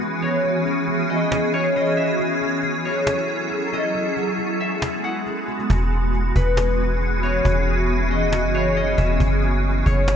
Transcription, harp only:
0.00 1.40 B4 medium
0.22 1.53 C#5 medium
1.10 1.76 D#5 medium
1.54 2.85 C#5 medium
1.76 2.03 D#5 medium
1.97 3.69 E5 medium
2.85 4.76 C#5 medium
3.73 4.67 D#5 medium
4.61 6.33 E5 medium
5.04 6.65 F#5 medium
6.36 8.41 B4 medium
7.23 8.54 C#5 medium
8.11 8.76 D#5 medium
8.55 9.85 C#5 medium
8.77 9.04 D#5 medium
8.98 10.16 E5 medium
9.86 10.16 C#5 medium

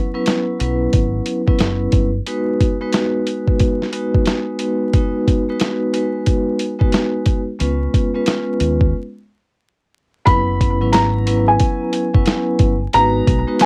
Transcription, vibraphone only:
0.14 0.57 F#3 medium
0.14 0.57 B3 medium
0.14 0.57 C#4 medium
0.14 0.57 E4 medium
0.14 0.58 B4 loud
0.60 1.39 F#3 medium
0.60 1.39 B3 medium
0.60 1.39 C#4 medium
0.60 1.39 E4 medium
0.60 1.40 B4 loud
1.47 2.07 F#3 medium
1.47 2.07 B3 medium
1.47 2.08 C#4 medium
1.47 2.08 E4 medium
1.47 2.08 B4 medium
2.26 2.76 G#3 medium
2.26 2.76 B3 medium
2.26 2.76 D#4 medium
2.26 2.76 F#4 medium
2.26 2.76 B4 loud
2.81 2.91 G#3 medium
2.81 2.91 B3 medium
2.81 2.92 D#4 medium
2.81 2.92 F#4 medium
2.81 2.92 B4 loud
2.92 3.87 G#3 medium
2.92 3.87 B3 medium
2.92 3.87 D#4 medium
2.92 3.87 F#4 medium
2.92 3.87 B4 loud
3.92 4.24 G#3 medium
3.92 4.24 B3 medium
3.92 4.24 D#4 medium
3.92 4.24 F#4 medium
3.92 4.25 B4 loud
4.28 4.58 G#3 medium
4.28 4.58 B3 medium
4.28 4.59 D#4 medium
4.28 4.59 F#4 medium
4.28 4.59 B4 medium
4.59 4.91 G#3 medium
4.59 4.91 B3 medium
4.59 4.91 D#4 medium
4.59 4.91 F#4 medium
4.59 4.91 B4 medium
4.93 5.42 G#3 medium
4.93 5.43 B3 medium
4.93 5.43 D#4 medium
4.93 5.43 F#4 medium
4.93 5.43 B4 loud
5.49 5.91 G#3 medium
5.49 5.91 B3 medium
5.49 5.91 D#4 medium
5.49 5.92 F#4 medium
5.49 5.92 B4 loud
5.93 6.72 G#3 loud
5.93 6.73 B3 medium
5.93 6.73 D#4 medium
5.93 6.73 F#4 medium
5.93 6.73 B4 loud
6.79 7.40 G#3 loud
6.79 7.40 B3 medium
6.79 7.40 D#4 medium
6.79 7.40 F#4 medium
6.79 7.40 B4 loud
7.59 8.09 G#3 medium
7.59 8.09 B3 medium
7.59 8.09 C#4 medium
7.59 8.09 F4 medium
7.59 8.09 B4 medium
8.15 8.25 G#3 medium
8.15 8.26 B3 medium
8.15 8.26 C#4 medium
8.15 8.26 F4 medium
8.15 8.26 B4 loud
8.27 8.93 G#3 medium
8.27 8.93 B3 medium
8.27 8.94 C#4 medium
8.27 8.94 F4 medium
8.27 8.94 B4 loud
10.25 10.75 F#3 medium
10.25 10.75 B3 medium
10.25 10.75 C#4 medium
10.25 10.75 E4 medium
10.25 10.76 B4 loud
10.81 11.24 F#3 medium
10.81 11.24 B3 medium
10.81 11.24 C#4 medium
10.81 11.24 E4 medium
10.81 11.24 B4 loud
11.26 12.06 F#3 medium
11.26 12.06 B3 medium
11.26 12.06 C#4 medium
11.26 12.06 E4 medium
11.26 12.06 B4 loud
12.14 12.74 F#3 medium
12.14 12.74 B3 medium
12.14 12.74 C#4 medium
12.14 12.74 E4 medium
12.14 12.74 B4 loud
12.93 13.42 G#3 loud
12.93 13.42 B3 medium
12.93 13.43 D#4 medium
12.93 13.43 F#4 medium
12.93 13.43 B4 loud
13.47 13.58 G#3 medium
13.47 13.58 B3 medium
13.47 13.58 D#4 medium
13.47 13.59 F#4 medium
13.47 13.59 B4 loud
13.59 13.65 G#3 medium
13.59 13.65 B3 medium
13.59 13.65 D#4 medium
13.59 13.65 F#4 medium
13.59 13.65 B4 loud

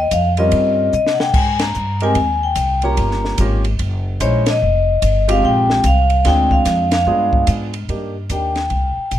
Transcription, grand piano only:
0.38 0.90 G3 medium
0.38 0.90 C4 medium
0.38 0.91 C#4 medium
0.38 0.91 F4 medium
0.38 0.91 A#4 medium
2.02 2.15 G#3 medium
2.02 2.15 C4 medium
2.02 2.15 D#4 medium
2.02 2.15 G4 medium
2.02 2.15 A#4 medium
2.83 3.36 A#3 medium
2.83 3.36 C#4 medium
2.83 3.36 F4 medium
2.83 3.36 G4 medium
2.83 3.36 C#5 medium
3.40 3.63 A#3 medium
3.40 3.63 C#4 medium
3.40 3.63 F4 medium
3.40 3.63 G4 medium
3.40 3.63 A#4 medium
4.20 4.44 G#3 medium
4.20 4.44 C#4 medium
4.20 4.44 D#4 medium
4.20 4.44 E4 medium
4.20 4.44 C5 medium
5.28 5.81 G#3 medium
5.28 5.81 C4 medium
5.28 5.81 D#4 medium
5.28 5.81 F4 medium
5.28 5.81 G4 medium
6.25 6.87 G#3 medium
6.25 6.87 C4 medium
6.25 6.87 D4 medium
6.25 6.87 F4 medium
6.25 6.87 G#4 medium
7.07 7.69 G#3 medium
7.07 7.69 B3 medium
7.07 7.69 D4 medium
7.07 7.69 F4 medium
7.07 7.69 G#4 medium
7.89 8.13 A#3 soft
7.89 8.13 D4 soft
7.89 8.13 D#4 soft
7.89 8.13 G4 soft
8.30 8.54 A#3 soft
8.30 8.54 D4 soft
8.30 8.54 D#4 soft
8.30 8.54 G4 soft

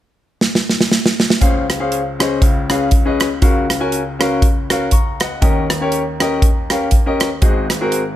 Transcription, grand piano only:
1.41 2.38 C#2 medium
1.41 2.38 C#3 medium
1.41 1.63 C#4 medium
1.41 1.64 G#4 medium
1.41 1.64 C5 medium
1.41 1.64 F5 medium
1.80 1.99 C#4 medium
1.80 2.00 G#4 medium
1.80 2.00 C5 medium
1.80 2.00 F5 medium
2.19 2.41 C#4 medium
2.19 2.42 G#4 medium
2.19 2.42 C5 medium
2.19 2.42 D#5 medium
2.42 3.38 C#2 medium
2.42 3.38 C#3 medium
2.70 2.87 C#4 medium
2.70 2.87 G#4 medium
2.70 2.87 B4 medium
2.70 2.88 F5 medium
3.05 3.26 C#4 medium
3.05 3.26 G#4 medium
3.05 3.27 B4 medium
3.05 3.27 D#5 medium
3.42 5.38 C#2 medium
3.42 5.38 C#3 medium
3.42 3.64 C#4 medium
3.42 3.64 F#4 medium
3.42 3.64 A#4 medium
3.42 3.65 F5 medium
3.80 4.00 C#4 medium
3.80 4.00 F#4 medium
3.80 4.00 A#4 medium
3.80 4.00 G#5 medium
4.19 4.43 C#4 medium
4.19 4.43 F#4 medium
4.19 4.44 A#4 medium
4.19 4.44 F5 medium
4.70 4.87 C#4 medium
4.70 4.87 F#4 medium
4.70 4.88 A#4 medium
4.70 4.88 F5 medium
4.92 5.19 A#5 medium
4.92 5.19 C#6 medium
5.21 5.41 D#5 medium
5.21 5.68 F#5 medium
5.41 7.38 D#2 medium
5.41 7.38 D#3 medium
5.41 5.64 C#4 medium
5.41 5.64 G4 medium
5.41 5.64 A#4 medium
5.41 5.65 D#5 medium
5.81 6.00 C#4 medium
5.81 6.00 G4 medium
5.81 6.00 A#4 medium
5.81 6.01 C#5 medium
6.20 6.43 C#4 medium
6.20 6.44 G4 medium
6.20 6.44 A#4 medium
6.20 6.44 D#5 medium
6.70 6.87 C#4 medium
6.70 6.88 G4 medium
6.70 6.88 A#4 medium
6.70 6.88 F5 medium
7.06 7.27 C#4 medium
7.06 7.27 G4 medium
7.06 7.27 A#4 medium
7.06 7.27 D#5 medium
7.42 8.16 G#1 medium
7.42 8.16 G#2 medium
7.42 7.64 C4 medium
7.42 7.64 F#4 medium
7.42 7.64 G#4 medium
7.42 7.65 D#5 medium
7.81 8.00 C4 medium
7.81 8.00 F#4 medium
7.81 8.00 G#4 medium
7.81 8.01 A#4 medium

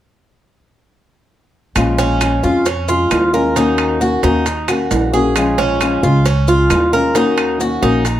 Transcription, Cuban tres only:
1.98 2.42 C#4 medium
2.44 2.65 F4 medium
2.66 2.88 C#4 medium
2.89 3.32 F4 medium
3.34 3.56 A#4 medium
3.56 4.00 D#4 medium
4.01 4.23 F#4 medium
4.24 4.67 D#4 medium
4.69 5.12 F#4 medium
5.14 5.57 G#4 medium
5.58 6.02 C#4 medium
6.03 6.25 F4 medium
6.26 6.48 C#4 medium
6.48 6.92 F4 medium
6.93 7.15 A#4 medium
7.16 7.59 D#4 medium
7.61 7.82 F#4 medium
7.83 8.19 D#4 medium

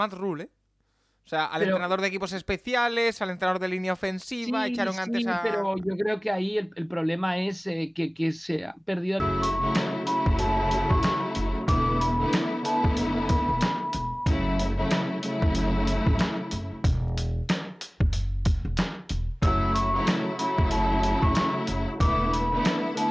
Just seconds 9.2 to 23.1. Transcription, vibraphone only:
9.20 9.39 E6 medium
9.42 9.71 C#6 medium
10.07 10.24 B5 medium
10.39 10.87 A5 medium
10.90 11.19 C#6 medium
11.68 11.97 D6 loud
12.01 12.29 B5 medium
12.65 12.82 A5 medium
13.29 14.22 B5 medium
19.43 19.72 E6 medium
19.74 20.03 C#6 medium
20.39 20.56 B5 medium
20.72 21.20 A5 medium
21.22 21.51 C#6 medium
22.00 22.29 D6 loud
22.32 22.62 B5 medium
22.97 23.10 A5 medium

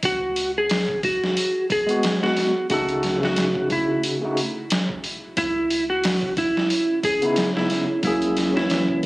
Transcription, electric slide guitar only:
0.05 0.51 F#4 loud
0.58 1.00 G#4 medium
1.05 1.65 F#4 medium
1.72 2.17 G#4 medium
2.23 2.66 F#4 medium
2.71 3.17 F#4 medium
3.25 3.67 F#4 medium
3.72 4.01 E4 medium
5.38 5.84 E4 medium
5.90 6.33 F#4 medium
6.38 6.98 E4 medium
7.05 7.50 G#4 medium
7.57 8.00 E4 medium
8.05 8.50 E4 medium
8.57 9.00 E4 medium

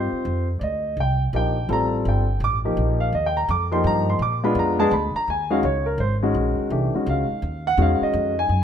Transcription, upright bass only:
0.00 0.11 G2 medium
0.12 muted upright bass stroke soft
0.25 0.60 F2 medium
0.61 0.96 D2 medium
0.97 1.32 C2 medium
1.33 1.68 A#1 medium
1.69 2.04 A1 medium
2.05 2.40 G1 medium
2.40 2.75 A1 medium
2.77 3.11 A#1 loud
3.13 3.47 D#2 medium
3.48 3.83 F2 medium
3.84 4.18 G2 medium
4.19 4.54 A#2 medium
4.55 4.90 F2 medium
4.91 5.13 D2 medium
5.14 muted upright bass stroke soft
5.28 5.62 D#2 medium
5.63 5.97 C#2 medium
5.98 6.33 G#1 medium
6.34 6.56 A#1 medium
6.59 muted upright bass stroke soft
6.70 6.92 C2 medium
6.94 muted upright bass stroke soft
7.06 7.28 C#2 medium
7.30 muted upright bass stroke soft
7.42 7.77 D#2 medium
7.77 7.99 E2 medium
8.01 muted upright bass stroke soft
8.13 8.48 F2 medium
8.49 8.61 F#2 medium

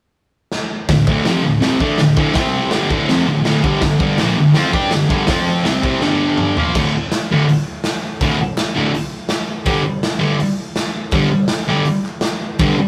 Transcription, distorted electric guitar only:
0.90 1.04 D2 medium
0.90 1.04 A2 medium
1.08 1.25 D2 loud
1.08 1.26 A2 medium
1.08 1.26 D3 medium
1.26 1.43 F2 medium
1.26 1.43 C3 medium
1.26 1.44 F3 medium
1.43 1.58 D2 medium
1.43 1.59 A2 medium
1.61 1.80 C3 medium
1.61 1.79 G3 loud
1.61 1.80 C4 medium
1.80 1.98 D3 medium
1.80 1.99 A3 medium
1.80 1.99 D4 loud
1.98 2.14 D2 medium
1.98 2.14 A2 medium
2.16 2.35 D2 medium
2.16 2.35 A2 medium
2.16 2.35 D3 medium
2.35 2.70 C3 medium
2.35 2.71 G3 medium
2.35 2.72 C4 medium
2.71 2.90 G2 medium
2.71 2.90 D3 loud
2.71 2.91 G3 loud
2.91 3.09 D2 medium
2.91 3.09 A2 loud
2.91 3.10 D3 medium
3.09 3.27 F2 medium
3.09 3.28 C3 medium
3.09 3.28 F3 medium
3.27 3.42 D2 medium
3.27 3.43 A2 medium
3.45 3.63 D2 medium
3.45 3.64 A2 medium
3.45 3.63 D3 medium
3.63 3.81 G2 medium
3.63 3.82 D3 loud
3.63 3.83 G3 medium
3.82 3.97 G2 medium
3.82 3.98 D3 medium
3.99 4.18 G2 medium
3.99 4.19 D3 medium
3.99 4.19 G3 loud
4.19 4.36 A#2 loud
4.19 4.37 F3 medium
4.19 4.38 A#3 loud
4.36 4.52 G2 medium
4.36 4.53 D3 medium
4.55 4.74 F3 medium
4.55 4.72 C4 loud
4.55 4.72 F4 loud
4.73 4.92 G3 medium
4.73 4.92 D4 medium
4.73 4.92 G4 loud
4.90 5.06 G2 medium
4.90 5.07 D3 medium
5.09 5.28 G2 medium
5.09 5.28 D3 medium
5.09 5.29 G3 medium
5.29 5.64 F3 medium
5.29 5.64 C4 medium
5.29 5.66 F4 loud
5.64 5.81 C3 medium
5.64 5.82 G3 loud
5.64 5.83 C4 loud
5.83 6.01 C3 medium
5.83 6.02 G3 medium
5.83 6.02 C4 loud
6.02 6.56 G2 loud
6.02 6.57 D3 medium
6.02 6.57 G3 medium
6.58 6.75 A#2 medium
6.58 6.75 F3 loud
6.58 6.75 A#3 loud
6.76 6.90 D2 medium
6.76 6.91 A2 medium
6.76 6.90 D3 medium
7.31 7.45 D2 medium
7.31 7.45 A2 loud
7.31 7.46 D3 medium
8.22 8.36 D2 medium
8.22 8.36 A2 medium
8.22 8.36 D3 medium
8.75 8.90 D2 medium
8.75 8.90 A2 medium
8.75 8.91 D3 loud
9.66 9.81 G2 medium
9.66 9.81 D3 medium
9.66 9.81 G3 loud
10.19 10.35 G2 medium
10.19 10.36 D3 loud
10.19 10.36 G3 loud
11.13 11.28 G2 medium
11.13 11.28 D3 medium
11.13 11.28 G3 loud
11.68 11.83 G2 medium
11.68 11.83 D3 medium
11.68 11.84 G3 loud
12.59 12.75 G2 medium
12.59 12.75 D3 medium
12.59 12.75 G3 loud

